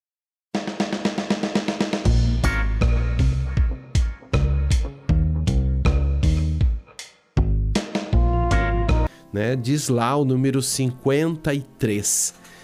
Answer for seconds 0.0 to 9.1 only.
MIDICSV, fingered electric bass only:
0, 0, Header, 1, 2, 480
1, 0, Start_track
1, 0, Key_signature, -5, "minor"
1, 0, Tempo, 759494
1, 1297, Time_signature, 4, 2, 24, 8
1, 5731, End_track
2, 0, Start_track
2, 0, Title_t, "Fingered electric bass"
2, 0, Program_c, 0, 33
2, 1303, Note_on_c, 0, 34, 96
2, 1512, Note_off_c, 0, 34, 0
2, 1545, Note_on_c, 0, 32, 77
2, 1752, Note_off_c, 0, 32, 0
2, 1782, Note_on_c, 0, 34, 77
2, 2022, Note_off_c, 0, 34, 0
2, 2022, Note_on_c, 0, 36, 86
2, 2231, Note_off_c, 0, 36, 0
2, 2744, Note_on_c, 0, 37, 77
2, 2952, Note_off_c, 0, 37, 0
2, 3224, Note_on_c, 0, 39, 92
2, 3432, Note_off_c, 0, 39, 0
2, 3464, Note_on_c, 0, 36, 83
2, 3672, Note_off_c, 0, 36, 0
2, 3703, Note_on_c, 0, 37, 85
2, 3912, Note_off_c, 0, 37, 0
2, 3942, Note_on_c, 0, 39, 79
2, 4151, Note_off_c, 0, 39, 0
2, 4664, Note_on_c, 0, 32, 91
2, 4872, Note_off_c, 0, 32, 0
2, 5142, Note_on_c, 0, 34, 87
2, 5351, Note_off_c, 0, 34, 0
2, 5383, Note_on_c, 0, 32, 83
2, 5592, Note_off_c, 0, 32, 0
2, 5622, Note_on_c, 0, 34, 77
2, 5731, Note_off_c, 0, 34, 0
2, 5731, End_track
0, 0, End_of_file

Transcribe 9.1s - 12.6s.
né? Diz lá o número 53: